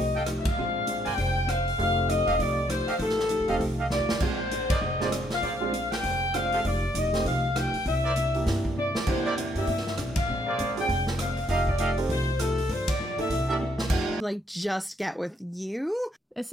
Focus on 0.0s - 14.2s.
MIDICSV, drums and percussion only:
0, 0, Header, 1, 2, 480
1, 0, Start_track
1, 0, Tempo, 302877
1, 913, Time_signature, 4, 2, 24, 8
1, 22509, End_track
2, 0, Start_track
2, 0, Title_t, "Drums"
2, 417, Note_on_c, 9, 37, 56
2, 417, Note_on_c, 9, 42, 50
2, 576, Note_off_c, 9, 37, 0
2, 576, Note_off_c, 9, 42, 0
2, 717, Note_on_c, 9, 51, 58
2, 719, Note_on_c, 9, 36, 67
2, 876, Note_off_c, 9, 51, 0
2, 878, Note_off_c, 9, 36, 0
2, 1381, Note_on_c, 9, 42, 45
2, 1540, Note_off_c, 9, 42, 0
2, 1672, Note_on_c, 9, 46, 37
2, 1831, Note_off_c, 9, 46, 0
2, 1866, Note_on_c, 9, 46, 42
2, 1869, Note_on_c, 9, 36, 30
2, 2025, Note_off_c, 9, 46, 0
2, 2027, Note_off_c, 9, 36, 0
2, 2356, Note_on_c, 9, 37, 52
2, 2356, Note_on_c, 9, 42, 50
2, 2515, Note_off_c, 9, 37, 0
2, 2515, Note_off_c, 9, 42, 0
2, 2658, Note_on_c, 9, 46, 31
2, 2816, Note_off_c, 9, 46, 0
2, 2833, Note_on_c, 9, 36, 27
2, 2846, Note_on_c, 9, 46, 37
2, 2991, Note_off_c, 9, 36, 0
2, 3004, Note_off_c, 9, 46, 0
2, 3320, Note_on_c, 9, 42, 49
2, 3479, Note_off_c, 9, 42, 0
2, 3604, Note_on_c, 9, 46, 34
2, 3762, Note_off_c, 9, 46, 0
2, 3794, Note_on_c, 9, 36, 30
2, 3802, Note_on_c, 9, 46, 44
2, 3952, Note_off_c, 9, 36, 0
2, 3961, Note_off_c, 9, 46, 0
2, 4273, Note_on_c, 9, 37, 57
2, 4273, Note_on_c, 9, 42, 50
2, 4431, Note_off_c, 9, 37, 0
2, 4431, Note_off_c, 9, 42, 0
2, 4564, Note_on_c, 9, 46, 37
2, 4722, Note_off_c, 9, 46, 0
2, 4743, Note_on_c, 9, 46, 38
2, 4748, Note_on_c, 9, 36, 31
2, 4902, Note_off_c, 9, 46, 0
2, 4902, Note_on_c, 9, 38, 27
2, 4906, Note_off_c, 9, 36, 0
2, 5060, Note_off_c, 9, 38, 0
2, 5063, Note_on_c, 9, 38, 35
2, 5215, Note_on_c, 9, 42, 45
2, 5221, Note_off_c, 9, 38, 0
2, 5374, Note_off_c, 9, 42, 0
2, 5517, Note_on_c, 9, 46, 32
2, 5675, Note_off_c, 9, 46, 0
2, 5711, Note_on_c, 9, 36, 32
2, 5715, Note_on_c, 9, 46, 38
2, 5869, Note_off_c, 9, 36, 0
2, 5873, Note_off_c, 9, 46, 0
2, 6187, Note_on_c, 9, 38, 42
2, 6346, Note_off_c, 9, 38, 0
2, 6480, Note_on_c, 9, 38, 52
2, 6639, Note_off_c, 9, 38, 0
2, 6662, Note_on_c, 9, 49, 62
2, 6669, Note_on_c, 9, 36, 65
2, 6821, Note_off_c, 9, 49, 0
2, 6828, Note_off_c, 9, 36, 0
2, 7154, Note_on_c, 9, 42, 44
2, 7312, Note_off_c, 9, 42, 0
2, 7448, Note_on_c, 9, 36, 78
2, 7448, Note_on_c, 9, 51, 65
2, 7607, Note_off_c, 9, 36, 0
2, 7607, Note_off_c, 9, 51, 0
2, 7930, Note_on_c, 9, 38, 30
2, 8088, Note_off_c, 9, 38, 0
2, 8117, Note_on_c, 9, 37, 55
2, 8117, Note_on_c, 9, 42, 51
2, 8275, Note_off_c, 9, 37, 0
2, 8275, Note_off_c, 9, 42, 0
2, 8405, Note_on_c, 9, 38, 36
2, 8405, Note_on_c, 9, 46, 36
2, 8563, Note_off_c, 9, 38, 0
2, 8563, Note_off_c, 9, 46, 0
2, 8603, Note_on_c, 9, 36, 28
2, 8603, Note_on_c, 9, 46, 41
2, 8761, Note_off_c, 9, 36, 0
2, 8761, Note_off_c, 9, 46, 0
2, 9091, Note_on_c, 9, 42, 46
2, 9249, Note_off_c, 9, 42, 0
2, 9383, Note_on_c, 9, 38, 39
2, 9383, Note_on_c, 9, 46, 35
2, 9541, Note_off_c, 9, 38, 0
2, 9541, Note_off_c, 9, 46, 0
2, 9564, Note_on_c, 9, 46, 44
2, 9565, Note_on_c, 9, 36, 32
2, 9723, Note_off_c, 9, 46, 0
2, 9724, Note_off_c, 9, 36, 0
2, 10048, Note_on_c, 9, 37, 55
2, 10048, Note_on_c, 9, 42, 51
2, 10206, Note_off_c, 9, 37, 0
2, 10206, Note_off_c, 9, 42, 0
2, 10339, Note_on_c, 9, 46, 33
2, 10498, Note_off_c, 9, 46, 0
2, 10536, Note_on_c, 9, 36, 30
2, 10536, Note_on_c, 9, 46, 41
2, 10694, Note_off_c, 9, 36, 0
2, 10695, Note_off_c, 9, 46, 0
2, 11013, Note_on_c, 9, 42, 51
2, 11172, Note_off_c, 9, 42, 0
2, 11311, Note_on_c, 9, 38, 40
2, 11311, Note_on_c, 9, 46, 38
2, 11469, Note_off_c, 9, 38, 0
2, 11469, Note_off_c, 9, 46, 0
2, 11500, Note_on_c, 9, 36, 32
2, 11507, Note_on_c, 9, 46, 42
2, 11658, Note_off_c, 9, 36, 0
2, 11666, Note_off_c, 9, 46, 0
2, 11979, Note_on_c, 9, 37, 64
2, 11979, Note_on_c, 9, 42, 52
2, 12138, Note_off_c, 9, 37, 0
2, 12138, Note_off_c, 9, 42, 0
2, 12264, Note_on_c, 9, 46, 36
2, 12422, Note_off_c, 9, 46, 0
2, 12451, Note_on_c, 9, 46, 37
2, 12455, Note_on_c, 9, 36, 28
2, 12609, Note_off_c, 9, 46, 0
2, 12613, Note_off_c, 9, 36, 0
2, 12930, Note_on_c, 9, 42, 45
2, 13088, Note_off_c, 9, 42, 0
2, 13226, Note_on_c, 9, 46, 35
2, 13384, Note_off_c, 9, 46, 0
2, 13415, Note_on_c, 9, 38, 39
2, 13415, Note_on_c, 9, 46, 40
2, 13417, Note_on_c, 9, 36, 31
2, 13574, Note_off_c, 9, 38, 0
2, 13574, Note_off_c, 9, 46, 0
2, 13576, Note_off_c, 9, 36, 0
2, 13707, Note_on_c, 9, 36, 50
2, 13866, Note_off_c, 9, 36, 0
2, 14185, Note_on_c, 9, 38, 52
2, 14344, Note_off_c, 9, 38, 0
2, 14369, Note_on_c, 9, 49, 61
2, 14377, Note_on_c, 9, 36, 62
2, 14527, Note_off_c, 9, 49, 0
2, 14535, Note_off_c, 9, 36, 0
2, 14862, Note_on_c, 9, 42, 51
2, 15020, Note_off_c, 9, 42, 0
2, 15143, Note_on_c, 9, 46, 37
2, 15301, Note_off_c, 9, 46, 0
2, 15329, Note_on_c, 9, 46, 45
2, 15335, Note_on_c, 9, 36, 32
2, 15485, Note_on_c, 9, 38, 24
2, 15487, Note_off_c, 9, 46, 0
2, 15493, Note_off_c, 9, 36, 0
2, 15644, Note_off_c, 9, 38, 0
2, 15645, Note_on_c, 9, 38, 36
2, 15804, Note_off_c, 9, 38, 0
2, 15810, Note_on_c, 9, 37, 53
2, 15810, Note_on_c, 9, 42, 50
2, 15968, Note_off_c, 9, 37, 0
2, 15968, Note_off_c, 9, 42, 0
2, 16097, Note_on_c, 9, 51, 65
2, 16105, Note_on_c, 9, 36, 72
2, 16256, Note_off_c, 9, 51, 0
2, 16263, Note_off_c, 9, 36, 0
2, 16781, Note_on_c, 9, 42, 50
2, 16939, Note_off_c, 9, 42, 0
2, 17072, Note_on_c, 9, 46, 34
2, 17231, Note_off_c, 9, 46, 0
2, 17255, Note_on_c, 9, 36, 33
2, 17264, Note_on_c, 9, 46, 42
2, 17414, Note_off_c, 9, 36, 0
2, 17423, Note_off_c, 9, 46, 0
2, 17543, Note_on_c, 9, 38, 38
2, 17701, Note_off_c, 9, 38, 0
2, 17732, Note_on_c, 9, 37, 58
2, 17732, Note_on_c, 9, 42, 55
2, 17890, Note_off_c, 9, 37, 0
2, 17890, Note_off_c, 9, 42, 0
2, 18020, Note_on_c, 9, 46, 31
2, 18178, Note_off_c, 9, 46, 0
2, 18202, Note_on_c, 9, 46, 41
2, 18205, Note_on_c, 9, 36, 30
2, 18361, Note_off_c, 9, 46, 0
2, 18364, Note_off_c, 9, 36, 0
2, 18496, Note_on_c, 9, 36, 44
2, 18654, Note_off_c, 9, 36, 0
2, 18674, Note_on_c, 9, 42, 49
2, 18832, Note_off_c, 9, 42, 0
2, 18981, Note_on_c, 9, 46, 36
2, 19140, Note_off_c, 9, 46, 0
2, 19166, Note_on_c, 9, 36, 35
2, 19176, Note_on_c, 9, 46, 44
2, 19325, Note_off_c, 9, 36, 0
2, 19334, Note_off_c, 9, 46, 0
2, 19643, Note_on_c, 9, 37, 54
2, 19643, Note_on_c, 9, 42, 51
2, 19801, Note_off_c, 9, 37, 0
2, 19801, Note_off_c, 9, 42, 0
2, 19938, Note_on_c, 9, 46, 36
2, 20097, Note_off_c, 9, 46, 0
2, 20116, Note_on_c, 9, 46, 42
2, 20119, Note_on_c, 9, 36, 30
2, 20275, Note_off_c, 9, 46, 0
2, 20277, Note_off_c, 9, 36, 0
2, 20410, Note_on_c, 9, 51, 70
2, 20411, Note_on_c, 9, 36, 67
2, 20569, Note_off_c, 9, 51, 0
2, 20570, Note_off_c, 9, 36, 0
2, 20894, Note_on_c, 9, 46, 36
2, 21053, Note_off_c, 9, 46, 0
2, 21077, Note_on_c, 9, 36, 31
2, 21085, Note_on_c, 9, 46, 45
2, 21236, Note_off_c, 9, 36, 0
2, 21244, Note_off_c, 9, 46, 0
2, 21845, Note_on_c, 9, 38, 51
2, 22004, Note_off_c, 9, 38, 0
2, 22024, Note_on_c, 9, 49, 78
2, 22031, Note_on_c, 9, 36, 67
2, 22183, Note_off_c, 9, 49, 0
2, 22189, Note_off_c, 9, 36, 0
2, 22509, End_track
0, 0, End_of_file